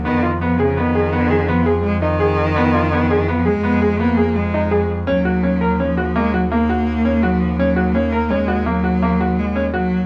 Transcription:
<<
  \new Staff \with { instrumentName = "Grand piano" } { \time 7/4 \key ees \minor \tempo 4 = 167 ces'8 f'8 ces'8 aes'8 ces'8 aes'8 ces'8 aes'8 ces'8 aes'4 ees'8 aes'4 | ces'8 f'8 ces'8 aes'8 ces'8 aes'8 ces'8 aes'8 ces'8 aes'4 ees'8 aes'4 | des'8 ges'8 des'8 bes'8 des'8 ges'8 bes8 ges'8 bes8 ges'4 des'8 ges'4 | des'8 ges'8 des'8 bes'8 des'8 ges'8 bes8 ges'8 bes8 ges'4 des'8 ges'4 | }
  \new Staff \with { instrumentName = "Cello" } { \clef bass \time 7/4 \key ees \minor ees4 f8 des8 ees2 f4 aes8 ees4.~ | ees2 f8 aes4. bes4 aes4. r8 | ges2 f4 aes8 ges8 bes2 ges8 f8 | ges4 bes4 aes4 ges2 aes4 ges4 | }
  \new Staff \with { instrumentName = "Double bass" } { \clef bass \time 7/4 \key ees \minor f,1.~ f,4~ | f,1.~ f,4 | ees,1.~ ees,4~ | ees,1.~ ees,4 | }
>>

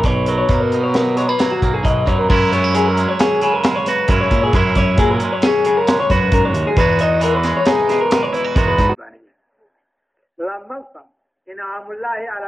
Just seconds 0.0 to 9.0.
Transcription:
<<
  \new Staff \with { instrumentName = "Clean electric guitar" } { \time 5/4 \key fis \mixolydian \tempo 4 = 134 cis''8 ais'16 cis''8 ais'8 cis''16 ais'8 cis''16 b'8 fis'8 gis'16 dis''8 cis''16 ais'16 | ais'8 cis''8 gis'16 ais'8 cis''16 gis'8 gis'16 ais'8 cis''16 b'8 ais'16 cis''8 gis'16 | ais'8 cis''8 gis'16 ais'8 cis''16 gis'8 gis'16 ais'8 cis''16 b'8 ais'16 cis''8 gis'16 | b'8 dis''8 ais'16 b'8 cis''16 gis'8 gis'16 ais'8 cis''16 b'8 ais'16 b'8 fis'16 | }
  \new Staff \with { instrumentName = "Clean electric guitar" } { \clef bass \time 5/4 \key fis \mixolydian << { r4 ais8 dis'4 gis16 ais8. ais4. | <gis cis' e'>8 b16 cis'8. gis8 cis'4 gis8 fis'8 <gis cis' e'>8 cis'8 | <gis cis' e'>8 cis'4 gis8 cis'4 gis8 fis'4. | <gis dis' fis'>8 dis'4 gis8 dis'4 gis8 e'16 fis'16 <gis dis' fis'>8 dis'8 | } \\ { b,8 fis4. fis4 fis4 b,8 fis8 | fis,4 fis4. cis4. fis,4 | fis,4 fis4. cis4. gis,8 fis,8 | e,4 e4. b,4. e,4 | } >> }
  \new Staff \with { instrumentName = "Picked electric bass" } { \clef bass \time 5/4 \key fis \mixolydian b,,4 b,2 r8 b,,8 b,,8 fis,8 | fis,2 r2 fis,8 ais,8 | fis,8 fis,8 ais,8 r2 fis,8 fis,8 dis,16 r16 | e,2 r2 e,8 gis,8 | }
  \new DrumStaff \with { instrumentName = "Drums" } \drummode { \time 5/4 <hh bd>8 hh8 <hh bd>8 hh8 <hh sn>8 hh8 <hh sn>8 <hh bd>8 <hh bd>8 <hh bd>8 | <cymc bd>8 hh8 hh8 hh8 <hh sn>8 hh8 <hh sn>8 <hh sn>8 <hh bd>8 <hh bd>8 | <hh bd>8 <hh bd sn>8 <hh bd>8 hh8 <hh sn>8 hh8 <hh sn>8 <hh bd sn>8 <hh bd>8 hh8 | <hh bd>8 hh8 hh8 <hh sn>8 <hh sn>8 <hh sn>8 <hh sn>8 hh8 <hh bd>8 <hh bd>8 | }
>>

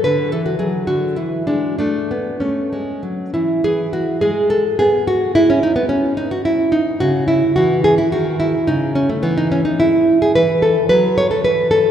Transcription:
\new Staff \with { instrumentName = "Nylon-string guitar" } { \time 3/4 \key a \major \tempo 4 = 107 << { b'8 a'16 fis'16 gis'8 fis'8 e'8 d'8 | d'4 cis'4. e'8 | \key cis \minor gis'8 fis'8 gis'8 a'8 gis'8 fis'8 | e'16 cis'16 dis'16 b16 cis'8 dis'16 fis'16 e'8 dis'8 |
fis'8 e'8 fis'8 gis'16 e'16 fis'8 e'8 | dis'8 cis'16 a16 b16 dis'16 cis'16 dis'16 e'8. gis'16 | \key e \mixolydian b'8 a'8 b'8 cis''16 a'16 b'8 a'8 | } \\ { d8 e8 fis8 d8 e8 gis8 | a8 b8 a8 gis8 fis8 e8 | e4 gis4 b4 | gis2. |
cis4 e4 dis4 | cis4 e4 gis4 | e4 fis4 e4 | } >> }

